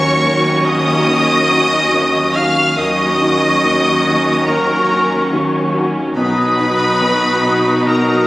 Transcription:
Already playing: felt piano D#2 D#3 C#4 D#4 F#4, double bass section D#2, cello section D#2, french horn section F#3 C#4, viola section F#3 C#4, clarinet F#4, violin section C#5 C#6, oboe C#5, flute section C#6
0.25 felt piano D#2 D#3
0.65 felt piano C#4 D#4 F#4, oboe D#5, violin section D#5 D#6
1.08 felt piano D#2 D#3
1.51 felt piano C#4 D#4 F#4
1.91 felt piano D#2 D#3
2.34 felt piano C#4 D#4 F#4, violin section F5 F6, oboe F5
2.77 felt piano D#2 D#3, cello section D#2, double bass section D#2, french horn section F#3 C#4, viola section F#3 C#4, clarinet F#4, violin section D#5 D#6, oboe D#5, flute section C#6
3.20 felt piano C#4 D#4 F#4
3.63 felt piano D#2 D#3
4.05 felt piano C#4 D#4 F#4
4.47 felt piano D#2 D#3, oboe A#4, violin section A#4 A#5
4.90 felt piano C#4 D#4 F#4
5.32 felt piano D#2 D#3
5.76 felt piano C#4 D#4 F#4
6.16 felt piano B1 B2, double bass section B1, cello section B2, viola section F#3 D#4, french horn section F#3 D#4, clarinet F#4, violin section B4 B5, oboe B4, flute section D#6
6.59 felt piano B3 D#4 F#4
7.01 felt piano B1 B2
7.45 felt piano B3 D#4 F#4
7.87 felt piano B1 B2, oboe A#4, violin section A#4 A#5

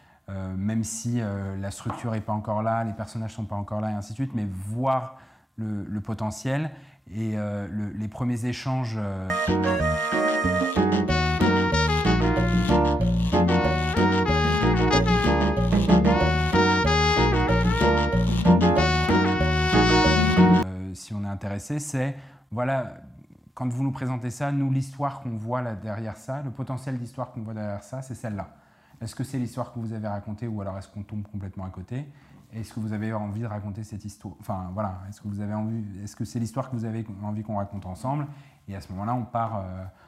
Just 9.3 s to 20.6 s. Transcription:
Already playing: trumpet A#3, accordion D#5
9.47 fingered electric bass F#2, upright piano D#4 F#4 A#4, high conga, high timbale, short guiro
9.63 trumpet A#3, accordion C#5, high timbale, short guiro
9.79 fingered electric bass D#2, trumpet A#3, accordion D#5, high timbale, long guiro
10.12 upright piano D#4 F#4 C#5, high conga, high timbale, short guiro
10.28 high timbale, short guiro
10.44 fingered electric bass F#2, high timbale, long guiro
10.61 high timbale
10.76 fingered electric bass F#2, upright piano D#4 F#4 G#4, high conga, low timbale, short guiro
10.92 low timbale, short guiro
11.08 fingered electric bass D#2, trumpet F#4, cowbell, high conga, long guiro
11.39 fingered electric bass F#2, upright piano D#4 F#4 A#4, trumpet A#4, cowbell, high conga, short guiro
11.56 short guiro
11.72 fingered electric bass D#2, trumpet A#4, cowbell, high conga, long guiro
11.88 trumpet G#4
12.04 fingered electric bass A#1, upright piano D#4 F#4 G#4, trumpet F#4, cowbell, high conga, low timbale, short guiro
12.20 upright piano D#4 F#4 A#4, trumpet F4, short guiro
12.36 fingered electric bass A#1, cowbell, high conga, long guiro
12.53 low conga
12.68 fingered electric bass D2, upright piano D4 F4 A#4, cowbell, high conga, short guiro
12.85 short guiro
13.00 fingered electric bass A#1, cowbell, high conga, long guiro
13.32 fingered electric bass F2, upright piano D4 F4 G#4, cowbell, high conga, low conga, short guiro
13.48 upright piano D4 F4 A#4, trumpet F#4, short guiro
13.64 fingered electric bass D#2, cowbell, high conga, long guiro
13.94 fingered electric bass F#2, upright piano D#4 F#4, trumpet A#4, cowbell, high conga, short guiro
13.98 upright piano A#4
14.12 short guiro
14.26 fingered electric bass D#2, trumpet G#4, cowbell, high conga, long guiro
14.44 high conga
14.60 fingered electric bass A#1, upright piano D#4 F#4 A#4, cowbell, high conga, short guiro
14.74 trumpet F#4, short guiro
14.79 upright piano D#4 F#4 A#4
14.90 fingered electric bass A#1, trumpet G#4, cowbell, high conga, high timbale, long guiro
15.06 trumpet G#4, low conga
15.24 fingered electric bass D2, upright piano D4 F4 A#4, cowbell, high conga, short guiro
15.40 low timbale, short guiro
15.57 fingered electric bass A#1, cowbell, high conga, long guiro
15.72 low timbale
15.88 fingered electric bass D2, upright piano D4 F4 G#4, cowbell, high conga, low conga, low timbale, short guiro
16.04 upright piano D4 F4 A#4, trumpet F#4, high conga, low timbale, short guiro
16.20 fingered electric bass D#2, cowbell, high conga, long guiro
16.52 fingered electric bass F#2, upright piano D#4 F#4 A#4, trumpet A#4, cowbell, high conga, short guiro
16.69 short guiro
16.84 fingered electric bass D#2, trumpet G#4, cowbell, high conga, long guiro
17.16 fingered electric bass B1, upright piano D#4 F#4 A#4, cowbell, high conga, short guiro
17.32 upright piano D#4 F#4 A#4, trumpet F#4, short guiro
17.48 fingered electric bass A#1, trumpet A#4, cowbell, high conga, long guiro
17.65 trumpet A#4, low conga
17.80 fingered electric bass D2, upright piano D4 F4 A#4, cowbell, high conga, short guiro
17.97 short guiro
18.12 fingered electric bass A#1, cowbell, high conga, long guiro
18.29 high conga
18.44 fingered electric bass F2, upright piano D4 F4 A#4, cowbell, high conga, low conga, low timbale, short guiro
18.61 upright piano D4 F4 G#4, short guiro
18.75 fingered electric bass D#2, trumpet F#4, cowbell, high conga, long guiro
19.08 fingered electric bass F#2, upright piano D#4 F#4 A#4, trumpet A#4, cowbell, high conga, short guiro
19.25 trumpet F#4, short guiro
19.40 fingered electric bass D#2, cowbell, high conga, long guiro
19.72 fingered electric bass A#1, upright piano D#4 F#4 G#4, cowbell, high conga, low timbale, short guiro
19.89 upright piano D#4 F#4 A#4, short guiro
20.04 fingered electric bass D#2, cowbell, high conga, long guiro
20.16 high conga
20.27 high conga
20.36 fingered electric bass F#2, upright piano D#4 F#4 A#4, cowbell, low conga, short guiro
20.48 low conga
20.53 short guiro
20.59 high conga

